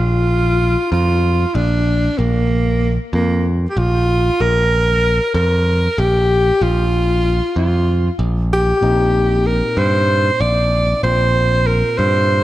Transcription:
Already playing: A#1 F4
0.92 F2 F4
1.55 A#1 D4
2.18 A#1 A#3
3.13 F2 A#3
3.70 G4
3.77 A#1 F4
4.40 A#1 A#4
5.34 F2 A#4
5.98 A#1 G4
6.61 A#1 F4
7.56 F2 F4
8.19 A#1
8.53 G4
8.81 A#1 A#2 A#3 C4 D#4
9.47 A#4
9.77 G2 C5
10.40 A#1 D5
11.03 A#1 A#2 A#3 C4 F4 C5
11.67 A#4
11.98 G2 C5

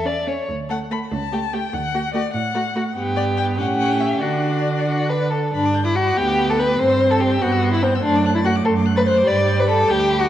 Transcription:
Already playing: E2 E5
0.05 C#4 D5
0.27 C#4 C#5
0.49 D2
0.69 A3 A4 F#5
0.90 A3 A4 B5
1.12 C#2 A5
1.32 A3 G4
1.53 A3 G4 G5
1.73 D2 F#5
1.94 A3 F#4
2.13 A3 F#4 D5
2.34 A2 F#5
2.54 A3 F#4
2.75 A3 F#4
2.95 G2 B3 G4
3.16 D5
3.37 G5
3.57 A2 C#4 G4 F#5
4.00 E5
4.21 D3 D4 F#4 D5
4.87 F#4
5.09 B4
5.31 A4
5.53 G2 D4 B5
5.65 D6
5.75 G6
5.85 E4 D6
5.96 F#4 B5
6.07 D6
6.16 D2 B3 G4 G6
6.27 D6
6.39 B5
6.49 A4 D6
6.58 B4 G6
6.68 D6
6.79 G2 C4 C5 C6
6.89 E6
7.00 G6
7.11 A4 E6
7.20 G4 C6
7.32 E6
7.41 G2 B3 F#4 G6
7.52 E6
7.64 C6
7.73 E4 E6
7.82 C4 G6
7.95 E6
8.03 F#2 A3 D4 C6
8.15 D6
8.25 F#6
8.35 E4 A6
8.45 F#4 F#6
8.56 D6
8.65 F#2 A4 C6
8.76 D6
8.86 F#6
8.96 B4 A6
9.07 C5 F#6
9.17 D6
9.26 G2 G3 D5 B5
9.36 D6
9.47 G6
9.57 B4 D6
9.68 A4 B5
9.79 D6
9.88 D2 G4 G6
9.99 D6
10.09 B5
10.19 F#4 D6

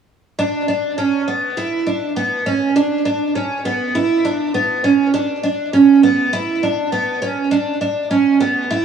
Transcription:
0.39 D4
0.68 D4
0.98 C#4
1.28 B3
1.57 E4
1.87 D4
2.17 B3
2.46 C#4
2.76 D4
3.05 D4
3.35 C#4
3.65 B3
3.95 E4
4.25 D4
4.54 B3
4.84 C#4
5.14 D4
5.44 D4
5.73 C#4
6.03 B3
6.33 E4
6.63 D4
6.92 B3
7.22 C#4
7.51 D4
7.81 D4
8.11 C#4
8.40 B3
8.71 E4

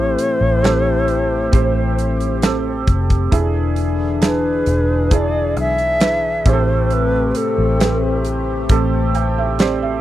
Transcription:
Already playing: A1 A2 E3 A3 C4 E4 G4 A4 C5
0.18 closed hi-hat
0.41 A1
0.63 C4 G4 A4, snare, closed hi-hat
1.08 closed hi-hat
1.52 A1 C4 G4 C5, kick, closed hi-hat
1.99 closed hi-hat
2.20 closed hi-hat
2.42 C4 G4 A4, snare, closed hi-hat
2.87 F1, kick, closed hi-hat
3.10 kick, closed hi-hat
3.31 E1 D3 E3 D4 E4 G#4, kick, closed hi-hat
3.76 closed hi-hat
4.22 D4 E4 G#4, snare, closed hi-hat
4.26 B4
4.66 E1, closed hi-hat
5.10 D4 E4 G#4, kick, closed hi-hat
5.15 D5
5.57 B1 E5, closed hi-hat
5.78 closed hi-hat
6.00 D4 E4 B4, snare, closed hi-hat
6.45 A1 A2 C3 A3 C4 G4 G#4 C5, kick, closed hi-hat
6.53 A4
6.90 B4, closed hi-hat
7.31 B4, closed hi-hat
7.37 A4
7.58 A1
7.79 C4 G4 B4, snare, closed hi-hat
8.25 closed hi-hat
8.69 A1 C4 G4 A4, kick, closed hi-hat
9.15 G5, closed hi-hat
9.38 E5
9.59 C4 G4 C5 D5, snare, closed hi-hat
9.82 E5

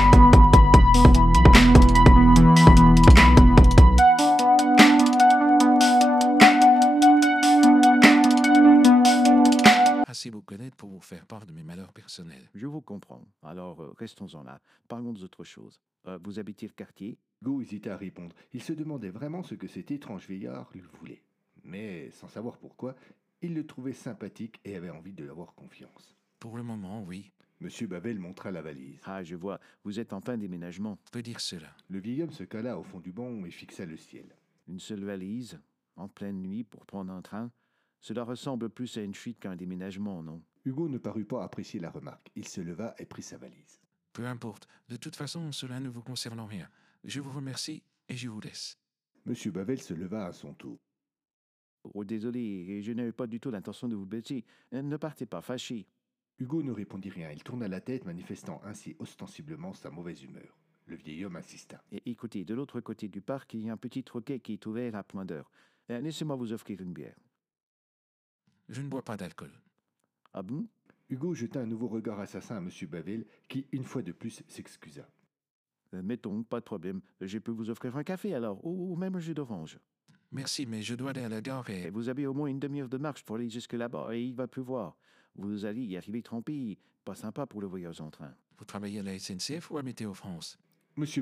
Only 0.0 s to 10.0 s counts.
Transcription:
Already playing: G1 G3 B3 B5
0.13 G1 B3, kick, closed hi-hat
0.33 G1, kick, closed hi-hat
0.53 G1 B5, kick, closed hi-hat
0.74 E1 B5, kick, closed hi-hat
0.94 B3, open hi-hat
1.05 E1, kick
1.14 E3, closed hi-hat
1.35 B1 B5, closed hi-hat
1.45 E1, kick
1.55 B3, snare, clap, closed hi-hat
1.75 E1 E3, kick, closed hi-hat
1.82 closed hi-hat
1.89 closed hi-hat
1.95 B5, closed hi-hat
2.06 E1, kick, closed hi-hat
2.16 B3
2.36 E3, closed hi-hat
2.56 B5, open hi-hat
2.67 E1, kick
2.76 B3, closed hi-hat
2.97 closed hi-hat
3.03 closed hi-hat
3.08 B1, kick, closed hi-hat
3.17 B5, snare, clap, closed hi-hat
3.37 E1 B3, kick, closed hi-hat
3.58 E1, kick, closed hi-hat
3.64 closed hi-hat
3.71 closed hi-hat
3.78 B1 B5, kick, closed hi-hat
3.98 F#5, closed hi-hat
4.18 D4, open hi-hat
4.39 B3, closed hi-hat
4.59 F#5, closed hi-hat
4.79 D4, snare, clap, closed hi-hat
4.99 B3, closed hi-hat
5.06 closed hi-hat
5.13 closed hi-hat
5.20 F#5, closed hi-hat
5.30 closed hi-hat
5.41 D4
5.60 B3, closed hi-hat
5.80 F#5, open hi-hat
6.01 D4, closed hi-hat
6.21 closed hi-hat
6.41 F#5, snare, clap, closed hi-hat
6.61 D4, closed hi-hat
6.82 closed hi-hat
7.02 F#5, closed hi-hat
7.22 F#5, closed hi-hat
7.43 D4, open hi-hat
7.63 B3, closed hi-hat
7.83 F#5, closed hi-hat
8.03 D4, snare, clap, closed hi-hat
8.24 B3, closed hi-hat
8.31 closed hi-hat
8.37 closed hi-hat
8.44 F#5, closed hi-hat
8.55 closed hi-hat
8.64 D4
8.84 B3, closed hi-hat
9.05 F#5, open hi-hat
9.25 D4, closed hi-hat
9.45 closed hi-hat
9.52 closed hi-hat
9.59 closed hi-hat
9.65 F#5, snare, clap, closed hi-hat
9.86 D4, closed hi-hat

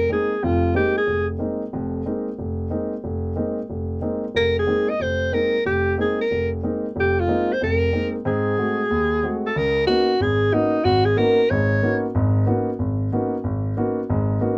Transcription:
0.10 G#3 A#3 C4 D#4 G#4
0.43 F1 F2 F4
0.74 G#3 A#3 C4 D#4 G4
0.97 G#4
1.07 F1
1.39 G#3 A#3 C4 D#4
1.73 F1 F2
2.06 G#3 A#3 C4 D#4
2.39 F1
2.70 G#3 A#3 C4 D#4
3.04 F1
3.36 G#3 A#3 C4 D#4
3.70 F1
4.01 G#3 A#3 C4 D#4
4.35 F1 A#4
4.59 G#4
4.67 G#3 A#3 C4 D#4
4.90 D#5
5.00 F1 C5
5.32 G#3 A#3 C4 D#4 A#4
5.66 F1 G4
5.98 G#3 A#3 C4 D#4 G#4
6.21 A#4
6.31 F1
6.63 G#3 A#3 C4 D#4
6.96 F1
7.00 G4
7.20 F4
7.28 G#3 A#3 C4 D#4
7.53 C5
7.61 F1 F2 A#4
7.93 G#3 A#3 C4 D#4
8.25 G#2 C4 G#4
8.58 G#3 A3 C4 F#4
8.91 D#2
9.23 G#3 A3 C4 F#4
9.46 A4
9.56 C#2 C#3 A#4
9.87 A#3 B3 C#4 D#4 F#4
10.20 G#1 G#4
10.53 A#3 B3 C#4 D#4 F#4
10.85 G#1 F#4
11.05 G#4
11.17 A#3 B3 C#4 D#4 F#4 A#4
11.50 G#1 G#2 C#5
11.82 A#3 B3 C#4 D#4 F#4
12.15 G#1 G#2
12.46 A#3 B3 C#4 D#4 F#4
12.79 G#1
13.12 A#3 B3 C#4 D#4 F#4
13.44 G#1
13.77 A#3 B3 C#4 D#4 F#4
14.10 G#1 G#2
14.41 A#3 B3 C#4 D#4 F#4

